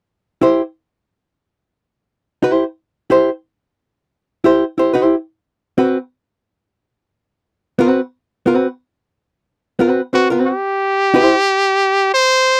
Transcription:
0.41 hollow-body jazz guitar E4 G4 C5
2.43 hollow-body jazz guitar E4 G4 C5
3.10 hollow-body jazz guitar E4 G4 C5
4.44 hollow-body jazz guitar E4 G4 C5
4.78 hollow-body jazz guitar E4 G4 C5
4.94 hollow-body jazz guitar E4 G4 C5
5.78 hollow-body jazz guitar C4 F#4 B4
7.79 hollow-body jazz guitar C4 F#4 B4
8.46 hollow-body jazz guitar C4 F#4 B4
9.79 hollow-body jazz guitar C4 F#4 B4
10.13 hollow-body jazz guitar C4 F#4 B4, trumpet F#4
10.30 hollow-body jazz guitar C4 F#4 B4
10.47 trumpet G4
11.14 hollow-body jazz guitar E4 G4 C5
12.14 trumpet C5

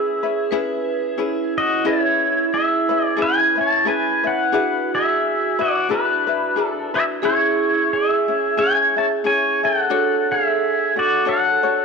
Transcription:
Already playing: ukulele C#4 E4 G#4 B4, vibraphone G#4, pedal steel guitar G#4 E5
0.23 ukulele C#4 E4 B4
0.51 ukulele C#4 E4 G#4 B4, vibraphone B4
1.18 ukulele C#4 E4 G#4 B4, vibraphone E4
1.58 pedal steel guitar F#4 D#5
1.85 ukulele C#4 E4 G#4 B4, vibraphone E4, pedal steel guitar E4 C#5
2.54 pedal steel guitar G#4 E5
2.89 ukulele C#4 E4 B4
3.05 pedal steel guitar D5
3.17 ukulele C#4 E4 G#4 B4
3.22 pedal steel guitar B4 G#5
3.56 ukulele C#4 E4 B4
3.61 pedal steel guitar C#5 A5
3.85 ukulele C#4 E4 G#4 B4, pedal steel guitar G#5
3.90 pedal steel guitar B4
4.24 ukulele C#4 E4 B4, pedal steel guitar F#5
4.28 pedal steel guitar B4
4.52 ukulele D4 E4 G#4 B4, vibraphone F#4
4.95 pedal steel guitar G#4 E5
5.59 ukulele D4 E4 B4, pedal steel guitar F#4 D5
5.89 ukulele D4 E4 G#4 B4, pedal steel guitar D4 B4
6.27 ukulele D4 E4 B4
6.56 ukulele D4 E4 G#4 B4
6.66 pedal steel guitar A4
6.94 ukulele D4 E4 B4, pedal steel guitar G#4 E5
7.22 ukulele C#4 E4 G#4, pedal steel guitar E4 C#5, vibraphone G#4
7.93 pedal steel guitar G#4 E5
8.28 ukulele C#4 E4
8.57 ukulele C#4 E4 G#4, pedal steel guitar C#5 G#5
8.96 ukulele C#4 E4, pedal steel guitar C#5 A5
9.24 ukulele C#4 E4 G#4, pedal steel guitar C#5 G#5
9.63 ukulele C#4 E4, pedal steel guitar A4 F#5
9.90 ukulele D4 F#4 C#5, vibraphone A4
10.32 pedal steel guitar G#4 E5
10.96 ukulele D4 F#4, pedal steel guitar F#4 D5
11.25 ukulele D4 F#4 A4 C#5, pedal steel guitar A4 F#5
11.63 ukulele D4 F#4 C#5

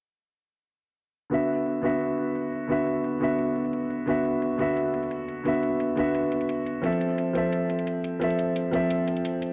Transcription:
1.30 grand piano D3 B3 F#4, closed hi-hat
1.34 grand piano E5
1.41 closed hi-hat
1.49 closed hi-hat
1.66 closed hi-hat
1.81 grand piano D3 B3 F#4 E5, closed hi-hat
2.01 closed hi-hat
2.18 closed hi-hat
2.27 closed hi-hat
2.35 closed hi-hat
2.52 closed hi-hat
2.68 grand piano D3 B3 F#4, closed hi-hat
2.72 grand piano E5
2.79 closed hi-hat
2.87 closed hi-hat
3.04 closed hi-hat
3.19 grand piano D3 B3 F#4 E5, closed hi-hat
3.39 closed hi-hat
3.56 closed hi-hat
3.65 closed hi-hat
3.73 closed hi-hat
3.90 closed hi-hat
4.06 grand piano D3 B3 F#4 E5, closed hi-hat
4.17 closed hi-hat
4.25 closed hi-hat
4.42 closed hi-hat
4.57 grand piano D3 B3 F#4 E5, closed hi-hat
4.77 closed hi-hat
4.94 closed hi-hat
5.03 closed hi-hat
5.11 closed hi-hat
5.28 closed hi-hat
5.44 grand piano D3 B3 F#4 E5, closed hi-hat
5.55 closed hi-hat
5.63 closed hi-hat
5.80 closed hi-hat
5.95 grand piano D3 B3 F#4, closed hi-hat
5.99 grand piano E5
6.15 closed hi-hat
6.32 closed hi-hat
6.41 closed hi-hat
6.49 closed hi-hat
6.66 closed hi-hat
6.82 grand piano F3 C4 A4 E5, closed hi-hat
6.93 closed hi-hat
7.01 closed hi-hat
7.18 closed hi-hat
7.33 grand piano F3 C4 A4 E5, closed hi-hat
7.53 closed hi-hat
7.70 closed hi-hat
7.79 closed hi-hat
7.87 closed hi-hat
8.04 closed hi-hat
8.20 grand piano F3 C4 A4 E5, closed hi-hat
8.30 closed hi-hat
8.39 closed hi-hat
8.56 closed hi-hat
8.71 grand piano F3 C4 A4 E5, closed hi-hat
8.90 closed hi-hat
9.08 closed hi-hat
9.17 closed hi-hat
9.25 closed hi-hat
9.42 closed hi-hat

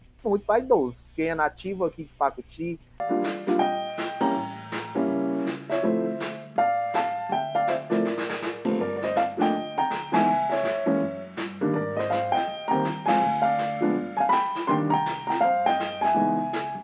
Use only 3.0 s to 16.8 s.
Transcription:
Already playing: upright bass D#2, upright piano D5 F5
3.09 upright piano G3 A#3 D4 F4
3.22 upright bass E2, snare, hi-hat pedal
3.47 upright piano G3 A#3 D4 F4, snare
3.59 upright bass A#1, upright piano D#5 G5, brush sweep
3.97 snare, hi-hat pedal
4.20 upright piano G3 A#3 C#4 E4 G5 A#5, kick, ride
4.34 upright bass A1, brush sweep
4.72 snare, hi-hat pedal
4.95 upright piano G3 A#3 C#4 E4
5.08 upright bass C#2, brush sweep
5.45 upright bass C#2, snare, hi-hat pedal
5.69 upright piano C#5 E5, snare
5.82 upright bass D2, upright piano F3 A3 C4 E4 C5 E5, brush sweep
6.20 snare, hi-hat pedal
6.56 upright bass A1, upright piano D5 F5, brush sweep
6.94 upright piano F5 A5, snare, hi-hat pedal
7.29 upright bass D2, upright piano E5 G5, brush sweep
7.55 upright piano D5 F5
7.67 upright piano C5 E5, snare, hi-hat pedal
7.90 upright piano F3 A3 C4 E4 A#4 D5, snare
8.04 upright bass A1, snare
8.17 snare
8.29 snare
8.42 snare, hi-hat pedal
8.64 upright bass D2, upright piano G2 F3 A3 A#3 C4, kick, crash
8.78 upright bass G1, upright piano A#4 D5, brush sweep
8.96 upright piano D5
9.02 upright piano C5 D#5, snare
9.16 upright piano D5 F5, snare, hi-hat pedal
9.37 upright piano F3 A3 A#3 D4, snare
9.41 upright piano D#5 G5
9.53 upright bass D2, brush sweep
9.78 upright piano G5 A#5
9.90 upright bass D2, snare, hi-hat pedal
10.12 upright piano E3 G#3 B3 D#4 E5 G#5, snare, ride
10.25 upright bass C#2, brush sweep
10.50 upright piano C#5 E5, snare
10.63 upright bass F2, snare, hi-hat pedal
10.86 upright piano E3 G#3 A#3 C#4
11.00 upright bass F#2, brush sweep
11.36 upright bass G2, snare, hi-hat pedal
11.61 upright piano D#3 G3 A#3 D4
11.73 upright bass G#2, upright piano A#4 D5, brush sweep
11.97 upright piano C5 D#5, snare
12.10 upright piano C5 F5, snare, hi-hat pedal
12.32 upright piano D#5 G5, kick, snare
12.47 upright bass D#2, brush sweep
12.68 upright piano D#3 G3 G5 A#5
12.72 upright piano A#3 C4
12.84 upright bass D#2, snare, hi-hat pedal
13.06 upright piano F3 G#3 C4 F4 F5 G#5, snare, ride
13.21 upright bass D2, brush sweep
13.42 upright piano D5 F5
13.58 snare, hi-hat pedal
13.80 upright piano F3 G#3 B3 D4
13.95 upright bass G1, brush sweep
14.17 upright piano F5 G#5, kick
14.29 upright piano B5, snare, hi-hat pedal
14.33 upright piano G5
14.55 snare
14.67 upright bass C2, upright piano D#3 G3 A#3 D4 G5 C6, brush sweep
14.90 upright piano G5 A#5
15.06 snare, hi-hat pedal
15.27 upright piano G5 A#5, snare
15.41 upright bass G2, upright piano C5 F5, brush sweep
15.66 upright piano D#5 G5, snare
15.80 snare, hi-hat pedal
16.01 upright piano E5 G#5, snare
16.14 upright bass C#2, upright piano E3 G#3 B3 D#4, brush sweep
16.53 snare, hi-hat pedal
16.75 upright bass E2

